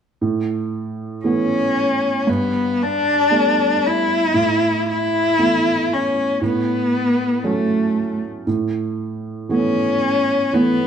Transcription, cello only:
1.25 2.30 C#4 medium
2.29 2.84 B3 medium
2.83 3.87 D4 medium
3.86 4.88 E4 medium
4.90 5.95 E4 medium
5.93 6.43 C#4 medium
6.45 7.48 B3 medium
7.46 8.22 A3 medium
9.54 10.55 C#4 medium
10.54 10.86 B3 medium

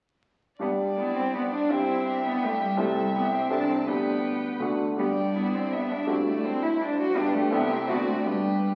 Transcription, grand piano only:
0.59 1.67 G2 soft
0.59 1.67 G3 soft
0.59 1.67 D4 soft
0.59 1.67 G4 soft
1.69 2.75 G2 soft
1.69 2.75 C4 soft
1.69 2.76 E4 soft
1.69 2.76 G4 soft
2.77 3.48 C2 soft
2.77 3.48 C4 soft
2.77 3.49 E4 soft
2.77 3.49 G4 soft
3.50 3.86 C2 soft
3.50 3.86 C4 soft
3.50 3.87 E4 soft
3.50 3.87 A4 soft
3.85 4.58 D2 soft
3.85 4.59 G3 soft
3.85 4.59 D4 soft
3.85 4.59 G4 soft
4.59 4.97 D2 soft
4.59 4.97 A3 soft
4.59 4.96 D4 soft
4.59 4.97 F#4 soft
4.96 6.04 G2 soft
4.96 6.04 G3 soft
4.96 6.05 D4 soft
4.96 6.05 G4 soft
6.06 7.12 G2 soft
6.06 7.13 A3 soft
6.06 7.13 D4 soft
6.06 7.13 F#4 soft
7.14 7.51 G2 soft
7.14 7.51 B3 soft
7.14 7.51 D4 soft
7.14 7.51 G4 soft
7.51 7.87 C2 soft
7.51 7.86 C4 soft
7.51 7.88 E4 soft
7.51 7.88 A4 soft
7.87 8.25 D2 soft
7.87 8.25 C4 soft
7.87 8.24 D4 soft
7.87 8.26 F#4 soft
8.25 8.75 G2 soft
8.25 8.75 B3 soft
8.25 8.75 D4 soft
8.25 8.75 G4 soft

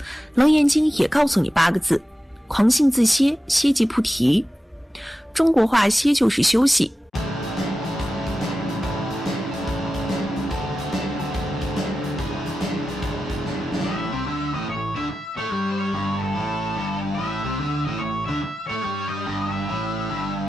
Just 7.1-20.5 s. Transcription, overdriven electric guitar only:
7.14 7.85 A2 medium
7.14 7.84 E3 medium
7.14 7.84 G3 medium
7.14 7.83 C#4 medium
7.14 7.83 E4 medium
7.14 7.82 A4 medium
7.82 8.80 A2 medium
7.82 8.82 E3 medium
7.82 8.82 G3 medium
7.82 8.82 C#4 medium
7.82 8.82 E4 medium
7.82 8.84 A4 medium
8.81 9.50 A2 medium
8.81 9.51 E3 medium
8.81 9.51 G3 medium
8.81 9.51 C#4 medium
8.81 9.51 E4 medium
8.81 9.51 A4 medium
9.51 10.50 A2 medium
9.51 10.49 E3 medium
9.51 10.50 G3 medium
9.51 10.50 C#4 medium
9.51 10.50 E4 medium
9.51 10.49 A4 medium
10.50 11.18 D3 medium
10.50 11.18 A3 medium
10.50 11.18 C4 medium
10.50 11.18 F#4 medium
10.50 11.18 A4 medium
11.19 12.17 D3 medium
11.19 12.18 A3 medium
11.19 12.18 C4 medium
11.19 12.17 F#4 medium
11.19 12.17 A4 medium
12.17 12.85 E3 medium
12.17 12.86 B3 medium
12.17 12.86 D4 medium
12.17 12.86 G#4 medium
12.87 13.85 E3 soft
12.87 13.85 B3 medium
12.87 13.84 D4 medium
12.87 13.84 G#4 medium
13.85 14.12 A2 medium
14.12 14.26 C3 loud
14.27 14.53 D3 medium
14.54 14.68 A2 medium
14.69 14.91 A2 medium
14.96 15.09 D3 medium
15.10 muted overdriven electric guitar stroke medium
15.37 15.52 A3 medium
15.52 15.93 G3 medium
15.94 16.35 G2 medium
16.35 16.76 A2 loud
16.76 17.18 G2 loud
17.18 17.44 A2 loud
17.44 17.59 C3 medium
17.59 17.86 D3 medium
17.87 18.00 A2 medium
18.01 18.23 A2 medium
18.28 18.42 D3 medium
18.43 muted overdriven electric guitar stroke medium
18.70 18.84 A3 medium
18.84 19.26 G3 loud
19.26 19.68 G2 loud
19.69 20.10 A2 loud
20.10 20.48 G2 loud

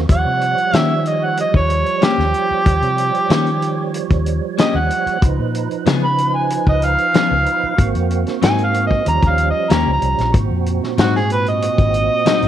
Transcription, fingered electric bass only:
0.09 0.24 D#2 medium
0.26 0.54 C3 medium
0.73 1.44 D#3 medium
1.54 1.82 D#2 medium
2.18 2.32 D#2 medium
2.51 muted fingered electric bass stroke soft
2.66 2.80 D#2 medium
2.82 3.10 C3 medium
3.30 4.00 D#3 medium
4.10 4.38 D#2 loud
4.74 4.88 D#2 medium
5.06 muted fingered electric bass stroke soft
5.22 5.36 C#2 medium
5.39 5.67 A#2 medium
5.86 6.56 C#3 medium
6.67 6.94 C#2 medium
7.31 7.45 C#2 medium
7.63 muted fingered electric bass stroke soft
7.79 7.93 G#1 medium
7.95 8.23 F2 medium
8.43 8.98 G#2 medium
9.07 9.21 D#2 medium
9.22 9.50 D#2 medium
9.71 9.85 D#2 medium
9.87 10.01 C#2 medium
10.02 10.17 C2 medium
10.19 10.33 A#1 medium
10.34 10.48 G#1 medium
10.51 10.79 F2 medium
10.98 11.68 G#2 medium
11.78 12.06 G#1 medium
12.43 12.47 G#1 medium

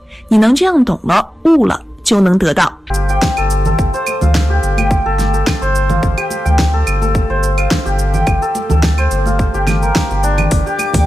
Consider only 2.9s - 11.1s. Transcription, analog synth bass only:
2.90 3.19 G1 medium
3.38 3.75 G1 loud
3.79 3.91 G1 medium
4.22 4.59 D2 loud
4.63 5.01 G1 medium
5.06 5.43 G1 medium
5.61 5.99 G1 medium
6.03 6.15 G1 medium
6.46 6.83 D2 loud
6.87 7.25 G1 medium
7.30 7.67 G1 medium
7.86 8.23 G1 loud
8.27 8.39 G1 loud
8.70 9.07 D2 loud
9.11 9.49 G1 medium
9.54 9.91 G1 medium
10.10 10.47 G1 loud
10.52 10.64 G1 loud
10.94 11.06 D2 loud

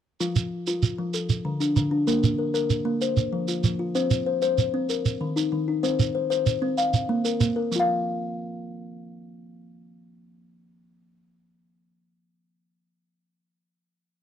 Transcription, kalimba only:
0.20 0.52 F3 medium
0.20 0.66 F4 medium
0.68 0.99 F4 medium
0.98 1.14 F3 medium
1.14 1.61 A4 medium
1.45 1.75 D3 medium
1.60 1.90 D4 medium
1.76 2.08 D3 medium
1.91 2.23 D4 medium
2.07 2.39 A#3 medium
2.07 2.37 A#4 medium
2.38 2.53 A#4 medium
2.54 3.01 A#4 medium
2.85 3.01 A#3 medium
3.01 3.48 C5 medium
3.33 3.62 F3 medium
3.48 3.78 F4 medium
3.64 3.95 F3 medium
3.79 4.11 F4 medium
3.95 4.27 C4 medium
3.95 4.25 C5 medium
4.26 4.41 C5 medium
4.42 4.74 C5 medium
4.74 4.90 C4 medium
4.89 5.37 A#4 medium
5.21 5.51 D#3 medium
5.36 5.67 D#4 medium
5.52 5.84 D#3 medium
5.68 5.99 D#4 medium
5.83 6.15 C4 medium
5.83 6.14 C5 medium
6.15 6.29 C5 medium
6.30 6.78 C5 medium
6.62 6.78 C4 medium
6.78 7.25 F5 medium
7.09 7.39 A#3 medium
7.25 7.55 A#4 medium
7.40 7.72 A#3 medium
7.56 7.87 A#4 medium
7.72 12.03 F3 medium
7.76 12.07 F4 medium
7.76 12.11 F5 medium

